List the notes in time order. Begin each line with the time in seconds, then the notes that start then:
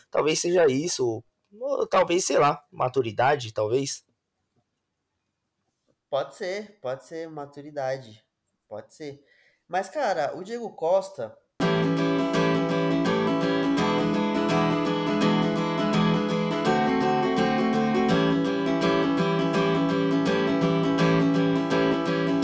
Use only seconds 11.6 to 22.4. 11.61 A2 E3 G3 C#4 E4
11.82 G3 C#4 E4
11.97 E3 G3 C#4 E4
12.18 G3 C#4 E4
12.33 A2 E3 G3 C#4 E4
12.54 G3 C#4 E4
12.69 E3 G3 C#4 E4
12.90 G3 C#4 E4
13.05 A2 E3 G3 C#4 E4
13.27 G3 C#4 E4
13.41 E3 G3 C#4 E4
13.63 G3 C#4 E4
13.77 E2 B2 E3 G#3 D4 E4
13.98 E3 G#3 D4 E4
14.13 E3 G#3 D4 E4
14.34 E3 G#3 D4 E4
14.49 E2 B2 E3 G#3 D4 E4
14.70 E3 G#3 D4 E4
14.85 E3 G#3 D4 E4
15.06 E3 G#3 D4 E4
15.21 E2 B2 E3 G#3 D4 E4
15.42 E3 G#3 D4 E4
15.56 E3 G#3 D4 E4
15.78 E3 G#3 D4 E4
15.93 E2 B2 E3 G#3 D4 E4
16.14 E3 G#3 D4 E4
16.29 E3 G#3 D4 E4
16.51 E3 G#3 D4 E4
16.65 D3 A3 C4 F#4
16.87 A3 C4 F#4
17.00 D3 A3 C4 F#4
17.22 A3 C4 F#4
17.36 D3 A3 C4 F#4
17.58 A3 C4 F#4
17.73 D3 A3 C4 F#4
17.94 A3 C4 F#4
18.08 A2 E3 G3 C#4 E4
18.30 G3 C#4 E4
18.44 E3 G3 C#4 E4
18.66 G3 C#4 E4
18.81 A2 E3 G3 C#4 E4
19.03 G3 C#4 E4
19.17 E3 G3 C#4 E4
19.39 G3 C#4 E4
19.53 A2 E3 G3 C#4 E4
19.75 G3 C#4 E4
19.89 E3 G3 C#4 E4
20.11 G3 C#4 E4
20.25 A2 E3 G3 C#4 E4
20.47 G3 C#4 E4
20.61 E3 G3 C#4 E4
20.83 G3 C#4 E4
20.98 A2 E3 G3 C#4 E4
21.19 C#4 E4
21.34 E3 G3 C#4 E4
21.55 G3 C#4 E4
21.70 A2 E3 G3 C#4 E4
21.91 G3 C#4 E4
22.05 E3 G3 C#4 E4
22.27 G3 C#4 E4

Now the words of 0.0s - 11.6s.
Talvez seja isso, talvez, sei lá, maturidade, talvez. Pode ser, pode ser maturidade, pode ser. Mas, cara, o Diego Costa,